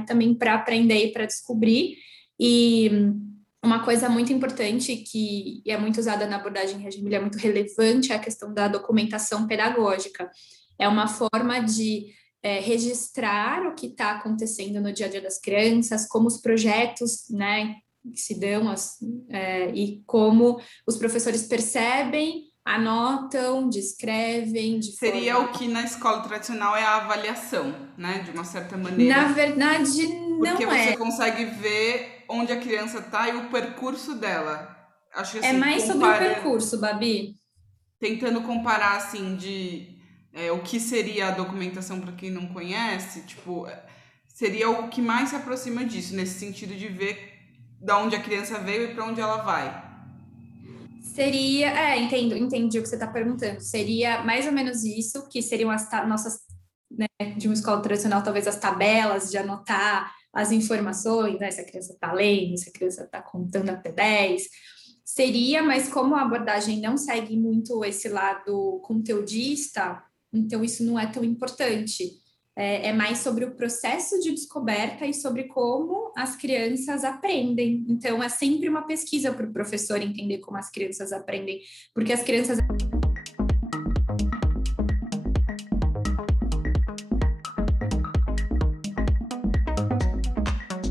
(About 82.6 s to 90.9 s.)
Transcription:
82.70 82.87 G#1 medium
82.70 82.73 G#3 medium
82.80 open hi-hat medium
82.93 83.01 B1 medium
82.93 high conga medium
83.03 83.07 D#3 medium
83.03 kick loud
83.16 claves medium
83.26 open hi-hat medium
83.39 83.47 G#1 loud
83.39 83.42 G#3 medium
83.49 kick loud
83.63 high conga medium
83.73 83.76 D#3 medium
83.73 open hi-hat medium
83.73 claves medium
83.73 high woodblock medium
83.86 83.94 F#1 loud
83.96 kick loud
84.09 84.17 G#2 medium
84.09 84.12 G#3 medium
84.19 84.30 B1 medium
84.19 open hi-hat medium
84.19 low conga loud
84.33 high conga medium
84.33 claves medium
84.33 high woodblock medium
84.42 84.46 D#3 medium
84.42 kick loud
84.56 84.73 G#1 medium
84.66 open hi-hat loud
84.79 84.87 B1 medium
84.79 84.82 G#3 medium
84.89 kick loud
84.89 claves medium
85.02 high conga medium
85.12 85.16 D#3 medium
85.12 open hi-hat medium
85.12 low conga medium
85.26 85.33 G#1 medium
85.36 kick loud
85.49 85.52 G#3 medium
85.49 claves medium
85.59 open hi-hat medium
85.72 85.80 F#1 loud
85.72 high conga medium
85.72 low conga medium
85.82 85.86 D#3 medium
85.82 kick loud
85.95 86.03 G#2 medium
86.05 86.16 B1 medium
86.05 open hi-hat medium
86.05 low conga loud
86.05 claves medium
86.05 high woodblock medium
86.19 86.21 G#3 medium
86.29 kick loud
86.42 86.59 G#1 loud
86.42 high conga medium
86.52 86.56 D#3 medium
86.52 open hi-hat medium
86.65 86.73 B1 medium
86.65 claves medium
86.75 kick loud
86.88 86.91 G#3 medium
86.98 open hi-hat loud
87.12 87.19 G#1 loud
87.12 high conga medium
87.21 87.25 D#3 medium
87.21 kick loud
87.21 claves medium
87.45 open hi-hat loud
87.45 high woodblock medium
87.58 87.66 F#1 loud
87.58 87.61 G#3 medium
87.68 kick loud
87.81 87.89 G#2 medium
87.81 high conga medium
87.81 claves medium
87.91 88.02 B1 medium
87.91 87.95 D#3 medium
87.91 open hi-hat medium
87.91 low conga medium
88.04 high woodblock medium
88.15 kick loud
88.28 88.45 G#1 medium
88.28 88.31 G#3 medium
88.38 open hi-hat medium
88.38 claves medium
88.51 88.59 B1 medium
88.51 high conga medium
88.61 88.65 D#3 medium
88.61 kick loud
88.84 open hi-hat medium
88.84 low conga medium
88.98 89.05 G#1 loud
88.98 89.00 G#3 medium
88.98 claves medium
89.08 kick loud
89.21 high conga medium
89.31 89.35 B3 medium
89.31 open hi-hat medium
89.44 89.52 F#1 loud
89.44 low conga medium
89.54 kick loud
89.54 claves medium
89.67 89.75 B1 medium
89.67 89.69 D#4 loud
89.77 89.88 G#2 medium
89.77 open hi-hat medium
89.77 low conga medium
89.77 high woodblock medium
89.91 89.98 G#2 medium
89.91 89.95 B3 medium
89.91 high conga medium
90.01 90.04 F#3 loud
90.01 kick loud
90.01 claves medium
90.01 shaker medium
90.14 90.32 G#1 loud
90.24 open hi-hat medium
90.37 90.45 B1 medium
90.37 90.40 G#3 medium
90.37 high conga medium
90.47 kick loud
90.47 clap medium
90.47 shaker medium
90.60 claves medium
90.70 90.74 F#3 loud
90.70 open hi-hat medium
90.84 90.90 G#1 loud
90.84 shaker soft

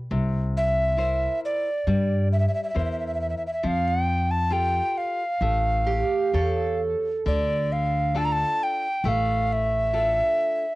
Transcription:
0.11 1.25 C2 medium
0.11 0.96 C3 medium
0.57 1.40 E5 medium
0.97 1.68 E4 soft
0.97 1.69 A#4 soft
0.97 1.69 C5 medium
1.45 2.28 D5 medium
1.87 2.44 G2 medium
1.87 2.73 G3 medium
2.32 2.39 E5 medium
2.39 2.46 E5 medium
2.48 2.54 E5 medium
2.54 2.61 E5 medium
2.64 2.69 E5 medium
2.70 2.76 E5 medium
2.74 3.33 E2 medium
2.74 3.45 E4 soft
2.74 3.45 A#4 soft
2.74 3.46 C5 medium
2.74 2.84 E5 medium
2.85 2.91 E5 medium
2.92 2.98 E5 medium
2.99 3.05 E5 medium
3.07 3.13 E5 medium
3.14 3.20 E5 medium
3.21 3.27 E5 medium
3.30 3.35 E5 medium
3.37 3.43 E5 medium
3.47 3.51 E5 medium
3.53 3.69 E5 medium
3.63 4.79 F2 medium
3.63 4.49 F3 medium
3.63 3.89 F5 medium
3.88 4.32 G5 medium
4.31 4.54 A5 medium
4.50 5.23 F4 soft
4.50 5.23 G4 soft
4.50 5.23 A4 medium
4.50 4.99 G5 medium
4.98 6.81 F5 medium
5.41 6.01 A1 medium
5.41 6.31 A3 medium
5.87 6.34 G4 medium
6.33 6.93 E2 medium
6.33 7.07 G4 soft
6.33 7.07 A4 soft
6.33 7.08 C#5 soft
7.26 8.42 D2 medium
7.26 8.13 D3 medium
7.26 7.74 D5 medium
7.72 8.19 F5 medium
8.15 8.87 D4 soft
8.15 8.87 F4 soft
8.15 8.87 A4 medium
8.15 8.27 A5 loud
8.25 8.34 A#5 medium
8.32 8.65 A5 loud
8.63 9.10 G5 medium
9.04 10.19 A1 medium
9.04 9.91 A3 medium
9.08 9.54 F5 medium
9.53 10.75 E5 loud
9.93 10.64 D4 soft
9.93 10.64 F4 soft
9.93 10.64 A4 medium

